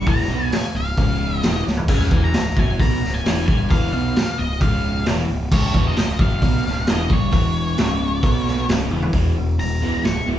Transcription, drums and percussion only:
0, 0, Header, 1, 2, 480
1, 0, Start_track
1, 0, Tempo, 453172
1, 72, Time_signature, 4, 2, 24, 8
1, 10996, End_track
2, 0, Start_track
2, 0, Title_t, "Drums"
2, 71, Note_on_c, 9, 36, 101
2, 77, Note_on_c, 9, 46, 61
2, 177, Note_off_c, 9, 36, 0
2, 183, Note_off_c, 9, 46, 0
2, 206, Note_on_c, 9, 38, 32
2, 312, Note_off_c, 9, 38, 0
2, 551, Note_on_c, 9, 46, 64
2, 557, Note_on_c, 9, 38, 113
2, 657, Note_off_c, 9, 46, 0
2, 663, Note_off_c, 9, 38, 0
2, 1033, Note_on_c, 9, 36, 93
2, 1035, Note_on_c, 9, 46, 58
2, 1139, Note_off_c, 9, 36, 0
2, 1141, Note_off_c, 9, 46, 0
2, 1514, Note_on_c, 9, 46, 57
2, 1521, Note_on_c, 9, 38, 114
2, 1620, Note_off_c, 9, 46, 0
2, 1627, Note_off_c, 9, 38, 0
2, 1763, Note_on_c, 9, 38, 58
2, 1869, Note_off_c, 9, 38, 0
2, 1874, Note_on_c, 9, 43, 79
2, 1980, Note_off_c, 9, 43, 0
2, 1991, Note_on_c, 9, 49, 91
2, 1995, Note_on_c, 9, 36, 105
2, 2097, Note_off_c, 9, 49, 0
2, 2101, Note_off_c, 9, 36, 0
2, 2122, Note_on_c, 9, 38, 32
2, 2228, Note_off_c, 9, 38, 0
2, 2237, Note_on_c, 9, 36, 104
2, 2342, Note_off_c, 9, 36, 0
2, 2473, Note_on_c, 9, 46, 54
2, 2479, Note_on_c, 9, 38, 110
2, 2579, Note_off_c, 9, 46, 0
2, 2585, Note_off_c, 9, 38, 0
2, 2718, Note_on_c, 9, 36, 91
2, 2824, Note_off_c, 9, 36, 0
2, 2961, Note_on_c, 9, 36, 92
2, 2966, Note_on_c, 9, 46, 51
2, 3067, Note_off_c, 9, 36, 0
2, 3071, Note_off_c, 9, 46, 0
2, 3216, Note_on_c, 9, 38, 28
2, 3322, Note_off_c, 9, 38, 0
2, 3446, Note_on_c, 9, 46, 55
2, 3453, Note_on_c, 9, 38, 106
2, 3552, Note_off_c, 9, 46, 0
2, 3559, Note_off_c, 9, 38, 0
2, 3685, Note_on_c, 9, 36, 96
2, 3790, Note_off_c, 9, 36, 0
2, 3924, Note_on_c, 9, 36, 98
2, 3928, Note_on_c, 9, 46, 53
2, 4030, Note_off_c, 9, 36, 0
2, 4034, Note_off_c, 9, 46, 0
2, 4406, Note_on_c, 9, 46, 58
2, 4412, Note_on_c, 9, 38, 113
2, 4512, Note_off_c, 9, 46, 0
2, 4518, Note_off_c, 9, 38, 0
2, 4883, Note_on_c, 9, 36, 104
2, 4885, Note_on_c, 9, 46, 54
2, 4989, Note_off_c, 9, 36, 0
2, 4991, Note_off_c, 9, 46, 0
2, 5357, Note_on_c, 9, 46, 60
2, 5364, Note_on_c, 9, 38, 119
2, 5463, Note_off_c, 9, 46, 0
2, 5470, Note_off_c, 9, 38, 0
2, 5843, Note_on_c, 9, 36, 100
2, 5843, Note_on_c, 9, 57, 94
2, 5949, Note_off_c, 9, 36, 0
2, 5949, Note_off_c, 9, 57, 0
2, 6081, Note_on_c, 9, 36, 102
2, 6187, Note_off_c, 9, 36, 0
2, 6317, Note_on_c, 9, 46, 60
2, 6323, Note_on_c, 9, 38, 106
2, 6423, Note_off_c, 9, 46, 0
2, 6429, Note_off_c, 9, 38, 0
2, 6558, Note_on_c, 9, 36, 100
2, 6664, Note_off_c, 9, 36, 0
2, 6800, Note_on_c, 9, 36, 94
2, 6802, Note_on_c, 9, 46, 54
2, 6906, Note_off_c, 9, 36, 0
2, 6907, Note_off_c, 9, 46, 0
2, 7047, Note_on_c, 9, 38, 30
2, 7153, Note_off_c, 9, 38, 0
2, 7272, Note_on_c, 9, 46, 60
2, 7279, Note_on_c, 9, 38, 112
2, 7378, Note_off_c, 9, 46, 0
2, 7385, Note_off_c, 9, 38, 0
2, 7520, Note_on_c, 9, 36, 100
2, 7626, Note_off_c, 9, 36, 0
2, 7760, Note_on_c, 9, 36, 103
2, 7760, Note_on_c, 9, 46, 58
2, 7866, Note_off_c, 9, 36, 0
2, 7866, Note_off_c, 9, 46, 0
2, 8236, Note_on_c, 9, 46, 54
2, 8243, Note_on_c, 9, 38, 115
2, 8342, Note_off_c, 9, 46, 0
2, 8349, Note_off_c, 9, 38, 0
2, 8718, Note_on_c, 9, 36, 99
2, 8720, Note_on_c, 9, 46, 52
2, 8824, Note_off_c, 9, 36, 0
2, 8826, Note_off_c, 9, 46, 0
2, 8963, Note_on_c, 9, 38, 31
2, 9069, Note_off_c, 9, 38, 0
2, 9202, Note_on_c, 9, 46, 60
2, 9208, Note_on_c, 9, 38, 117
2, 9308, Note_off_c, 9, 46, 0
2, 9314, Note_off_c, 9, 38, 0
2, 9439, Note_on_c, 9, 48, 59
2, 9544, Note_off_c, 9, 48, 0
2, 9557, Note_on_c, 9, 43, 82
2, 9663, Note_off_c, 9, 43, 0
2, 9672, Note_on_c, 9, 36, 106
2, 9672, Note_on_c, 9, 46, 53
2, 9778, Note_off_c, 9, 36, 0
2, 9778, Note_off_c, 9, 46, 0
2, 10158, Note_on_c, 9, 46, 50
2, 10264, Note_off_c, 9, 46, 0
2, 10638, Note_on_c, 9, 46, 45
2, 10644, Note_on_c, 9, 38, 95
2, 10744, Note_off_c, 9, 46, 0
2, 10750, Note_off_c, 9, 38, 0
2, 10996, End_track
0, 0, End_of_file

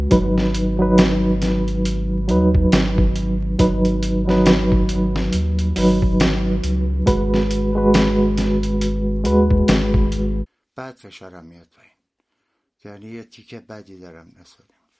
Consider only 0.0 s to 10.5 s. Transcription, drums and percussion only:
0, 0, Header, 1, 2, 480
1, 0, Start_track
1, 0, Key_signature, 5, "minor"
1, 0, Tempo, 869565
1, 63, Time_signature, 4, 2, 24, 8
1, 5774, End_track
2, 0, Start_track
2, 0, Title_t, "Drums"
2, 60, Note_on_c, 9, 42, 85
2, 62, Note_on_c, 9, 36, 104
2, 115, Note_off_c, 9, 42, 0
2, 117, Note_off_c, 9, 36, 0
2, 208, Note_on_c, 9, 38, 41
2, 263, Note_off_c, 9, 38, 0
2, 301, Note_on_c, 9, 42, 74
2, 356, Note_off_c, 9, 42, 0
2, 541, Note_on_c, 9, 42, 93
2, 545, Note_on_c, 9, 38, 114
2, 596, Note_off_c, 9, 42, 0
2, 600, Note_off_c, 9, 38, 0
2, 782, Note_on_c, 9, 42, 66
2, 786, Note_on_c, 9, 38, 38
2, 837, Note_off_c, 9, 42, 0
2, 842, Note_off_c, 9, 38, 0
2, 926, Note_on_c, 9, 42, 43
2, 981, Note_off_c, 9, 42, 0
2, 1023, Note_on_c, 9, 42, 90
2, 1078, Note_off_c, 9, 42, 0
2, 1262, Note_on_c, 9, 42, 70
2, 1318, Note_off_c, 9, 42, 0
2, 1405, Note_on_c, 9, 36, 94
2, 1460, Note_off_c, 9, 36, 0
2, 1503, Note_on_c, 9, 42, 85
2, 1507, Note_on_c, 9, 38, 116
2, 1558, Note_off_c, 9, 42, 0
2, 1563, Note_off_c, 9, 38, 0
2, 1646, Note_on_c, 9, 36, 98
2, 1701, Note_off_c, 9, 36, 0
2, 1742, Note_on_c, 9, 42, 72
2, 1797, Note_off_c, 9, 42, 0
2, 1983, Note_on_c, 9, 36, 102
2, 1983, Note_on_c, 9, 42, 91
2, 2038, Note_off_c, 9, 36, 0
2, 2038, Note_off_c, 9, 42, 0
2, 2124, Note_on_c, 9, 42, 45
2, 2180, Note_off_c, 9, 42, 0
2, 2222, Note_on_c, 9, 42, 75
2, 2277, Note_off_c, 9, 42, 0
2, 2368, Note_on_c, 9, 38, 40
2, 2423, Note_off_c, 9, 38, 0
2, 2461, Note_on_c, 9, 42, 86
2, 2465, Note_on_c, 9, 38, 118
2, 2516, Note_off_c, 9, 42, 0
2, 2520, Note_off_c, 9, 38, 0
2, 2605, Note_on_c, 9, 36, 91
2, 2660, Note_off_c, 9, 36, 0
2, 2699, Note_on_c, 9, 42, 67
2, 2754, Note_off_c, 9, 42, 0
2, 2847, Note_on_c, 9, 38, 55
2, 2902, Note_off_c, 9, 38, 0
2, 2940, Note_on_c, 9, 42, 93
2, 2995, Note_off_c, 9, 42, 0
2, 3084, Note_on_c, 9, 42, 45
2, 3139, Note_off_c, 9, 42, 0
2, 3180, Note_on_c, 9, 46, 78
2, 3235, Note_off_c, 9, 46, 0
2, 3325, Note_on_c, 9, 36, 92
2, 3380, Note_off_c, 9, 36, 0
2, 3422, Note_on_c, 9, 42, 87
2, 3427, Note_on_c, 9, 38, 120
2, 3478, Note_off_c, 9, 42, 0
2, 3482, Note_off_c, 9, 38, 0
2, 3663, Note_on_c, 9, 42, 70
2, 3718, Note_off_c, 9, 42, 0
2, 3903, Note_on_c, 9, 36, 110
2, 3903, Note_on_c, 9, 42, 86
2, 3958, Note_off_c, 9, 36, 0
2, 3958, Note_off_c, 9, 42, 0
2, 4050, Note_on_c, 9, 38, 41
2, 4105, Note_off_c, 9, 38, 0
2, 4143, Note_on_c, 9, 42, 73
2, 4199, Note_off_c, 9, 42, 0
2, 4383, Note_on_c, 9, 42, 87
2, 4388, Note_on_c, 9, 38, 117
2, 4439, Note_off_c, 9, 42, 0
2, 4443, Note_off_c, 9, 38, 0
2, 4623, Note_on_c, 9, 42, 68
2, 4627, Note_on_c, 9, 38, 37
2, 4678, Note_off_c, 9, 42, 0
2, 4683, Note_off_c, 9, 38, 0
2, 4765, Note_on_c, 9, 42, 45
2, 4820, Note_off_c, 9, 42, 0
2, 4865, Note_on_c, 9, 42, 86
2, 4920, Note_off_c, 9, 42, 0
2, 5106, Note_on_c, 9, 42, 67
2, 5161, Note_off_c, 9, 42, 0
2, 5247, Note_on_c, 9, 36, 93
2, 5302, Note_off_c, 9, 36, 0
2, 5344, Note_on_c, 9, 42, 84
2, 5348, Note_on_c, 9, 38, 115
2, 5399, Note_off_c, 9, 42, 0
2, 5403, Note_off_c, 9, 38, 0
2, 5487, Note_on_c, 9, 36, 105
2, 5543, Note_off_c, 9, 36, 0
2, 5586, Note_on_c, 9, 42, 68
2, 5641, Note_off_c, 9, 42, 0
2, 5774, End_track
0, 0, End_of_file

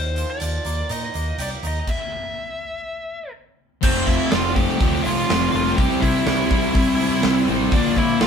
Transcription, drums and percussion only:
0, 0, Header, 1, 2, 480
1, 0, Start_track
1, 0, Key_signature, -1, "major"
1, 0, Tempo, 487805
1, 1846, Time_signature, 4, 2, 24, 8
1, 8129, End_track
2, 0, Start_track
2, 0, Title_t, "Drums"
2, 159, Note_on_c, 9, 42, 49
2, 257, Note_off_c, 9, 42, 0
2, 393, Note_on_c, 9, 42, 63
2, 492, Note_off_c, 9, 42, 0
2, 636, Note_on_c, 9, 42, 50
2, 734, Note_off_c, 9, 42, 0
2, 879, Note_on_c, 9, 42, 61
2, 978, Note_off_c, 9, 42, 0
2, 1121, Note_on_c, 9, 42, 49
2, 1219, Note_off_c, 9, 42, 0
2, 1362, Note_on_c, 9, 42, 70
2, 1461, Note_off_c, 9, 42, 0
2, 1604, Note_on_c, 9, 42, 45
2, 1703, Note_off_c, 9, 42, 0
2, 1844, Note_on_c, 9, 36, 83
2, 1844, Note_on_c, 9, 49, 72
2, 1942, Note_off_c, 9, 49, 0
2, 1943, Note_off_c, 9, 36, 0
2, 3765, Note_on_c, 9, 49, 120
2, 3770, Note_on_c, 9, 36, 110
2, 3864, Note_off_c, 9, 49, 0
2, 3868, Note_off_c, 9, 36, 0
2, 4007, Note_on_c, 9, 46, 60
2, 4010, Note_on_c, 9, 36, 91
2, 4105, Note_off_c, 9, 46, 0
2, 4108, Note_off_c, 9, 36, 0
2, 4246, Note_on_c, 9, 46, 78
2, 4249, Note_on_c, 9, 38, 115
2, 4344, Note_off_c, 9, 46, 0
2, 4347, Note_off_c, 9, 38, 0
2, 4488, Note_on_c, 9, 46, 66
2, 4489, Note_on_c, 9, 36, 90
2, 4586, Note_off_c, 9, 46, 0
2, 4587, Note_off_c, 9, 36, 0
2, 4724, Note_on_c, 9, 46, 71
2, 4729, Note_on_c, 9, 36, 108
2, 4823, Note_off_c, 9, 46, 0
2, 4827, Note_off_c, 9, 36, 0
2, 4966, Note_on_c, 9, 46, 62
2, 5064, Note_off_c, 9, 46, 0
2, 5214, Note_on_c, 9, 46, 90
2, 5217, Note_on_c, 9, 38, 115
2, 5313, Note_off_c, 9, 46, 0
2, 5316, Note_off_c, 9, 38, 0
2, 5452, Note_on_c, 9, 46, 58
2, 5550, Note_off_c, 9, 46, 0
2, 5689, Note_on_c, 9, 36, 112
2, 5689, Note_on_c, 9, 46, 83
2, 5787, Note_off_c, 9, 36, 0
2, 5787, Note_off_c, 9, 46, 0
2, 5928, Note_on_c, 9, 36, 86
2, 5932, Note_on_c, 9, 46, 68
2, 6026, Note_off_c, 9, 36, 0
2, 6030, Note_off_c, 9, 46, 0
2, 6164, Note_on_c, 9, 46, 88
2, 6167, Note_on_c, 9, 38, 104
2, 6262, Note_off_c, 9, 46, 0
2, 6265, Note_off_c, 9, 38, 0
2, 6404, Note_on_c, 9, 36, 97
2, 6404, Note_on_c, 9, 46, 71
2, 6502, Note_off_c, 9, 36, 0
2, 6502, Note_off_c, 9, 46, 0
2, 6636, Note_on_c, 9, 46, 87
2, 6643, Note_on_c, 9, 36, 113
2, 6735, Note_off_c, 9, 46, 0
2, 6741, Note_off_c, 9, 36, 0
2, 6885, Note_on_c, 9, 46, 64
2, 6983, Note_off_c, 9, 46, 0
2, 7114, Note_on_c, 9, 46, 87
2, 7117, Note_on_c, 9, 38, 110
2, 7213, Note_off_c, 9, 46, 0
2, 7216, Note_off_c, 9, 38, 0
2, 7351, Note_on_c, 9, 46, 53
2, 7450, Note_off_c, 9, 46, 0
2, 7589, Note_on_c, 9, 46, 79
2, 7597, Note_on_c, 9, 36, 110
2, 7688, Note_off_c, 9, 46, 0
2, 7695, Note_off_c, 9, 36, 0
2, 7833, Note_on_c, 9, 46, 56
2, 7837, Note_on_c, 9, 36, 86
2, 7932, Note_off_c, 9, 46, 0
2, 7936, Note_off_c, 9, 36, 0
2, 8076, Note_on_c, 9, 46, 77
2, 8079, Note_on_c, 9, 38, 121
2, 8129, Note_off_c, 9, 38, 0
2, 8129, Note_off_c, 9, 46, 0
2, 8129, End_track
0, 0, End_of_file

